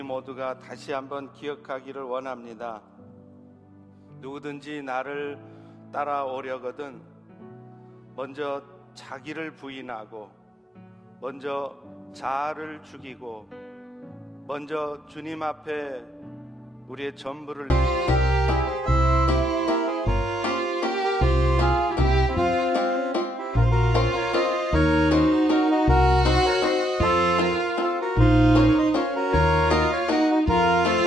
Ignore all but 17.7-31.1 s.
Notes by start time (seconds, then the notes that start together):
17.70 C2 G3 C4 F4 G4 C5
18.08 C2 G3 C4 E4 G4 A#4
18.47 G3 C4 E4 G4 G#4
18.67 G#4 C5
18.86 C2 E4 C5 E5
19.27 A#3 C4 E4 G4 C5
19.67 A#3 C4 E4 G4 A#4
19.87 G#4 C5
20.06 G1 F4 A#4 C#5
20.44 A#3 C#4 F4 G4 C5
20.82 A#3 C#4 F4 G4 A#4
21.04 G4 A#4
21.21 C2 F4 G4 C5
21.59 A#3 C4 F4 G4 G#4
21.90 E4 G4
21.95 C2 A#3 C4 E4 F4 G4
22.03 E4 G4
22.28 C4 E4
22.36 F2 C4 F4
22.75 G#3 C4 F4 G4
22.96 C#4
23.14 G#3 C4 F4 G4
23.38 E4 G4
23.55 A#1 F4 A#4
23.62 C5
23.71 F#4 A#4
23.94 C4 C#4 F4 A#4 C5
24.15 A#4 C#5
24.33 C4 C#4 F4 A#4 C5 D#5
24.72 D#2 D#4 A#4 C#5
25.11 C#4 D#4 F#4 A#4 C5
25.49 C#4 D#4 F#4 A#4
25.71 D#4 F#4
25.87 C2 F#4 A#4
26.25 C4 D#4 F#4 C5
26.29 C5
26.46 A#4 C#5
26.62 C4 D#4 F#4 C5 D#5
27.00 F2 F4 A4 C5
27.38 C4 F4 A4 C5
27.42 F4 A#4
27.78 C4 F4 A4 C5
28.01 F#4 A#4
28.16 A#1 D#4 F4 C5
28.55 C#4 F4 A#4 C5 C#5
28.63 C5
28.68 A#4 C#5
28.78 C5 D#5
28.87 D#4
28.94 C#4 F4 A#4 C5 C#5 F5
29.16 F#4 A#4
29.32 D#2 F4 A#4 C#5
29.70 A#3 D#4 F#4 A#4 D#5
29.92 C#5 F5
30.08 A#3 D#4 F#4 A#4 D#5 F#5
30.31 D#4 F#4
30.47 F2 F4 A#4
30.85 A3 C4 F4 A4 C5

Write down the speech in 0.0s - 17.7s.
모두가 다시 한번 기억하기를 원합니다. 누구든지 나를 따라오려거든 먼저 자기를 부인하고 먼저 자아를 죽이고 먼저 주님 앞에 우리의 전부를